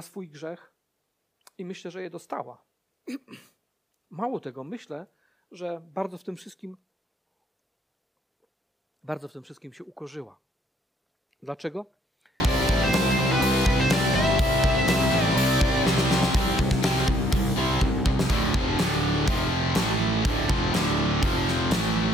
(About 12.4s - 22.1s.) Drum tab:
HH |o---o---o---o---|o---o---o-------|o---o---o-------|o---o---o---o---|
SD |----o-------o---|----o-------oooo|---ooo---------o|----o-------o---|
BD |o-o-------o-----|o-o-------o-----|o-oo--o-o---o-o-|o-o-----o-------|

HH |o---o---o---o---|
SD |----o-----o-o---|
BD |o-o-----o-------|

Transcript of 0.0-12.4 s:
swój grzech i myślę, że je dostała. Mało tego, myślę, że bardzo w tym wszystkim bardzo w tym wszystkim się ukorzyła. Dlaczego?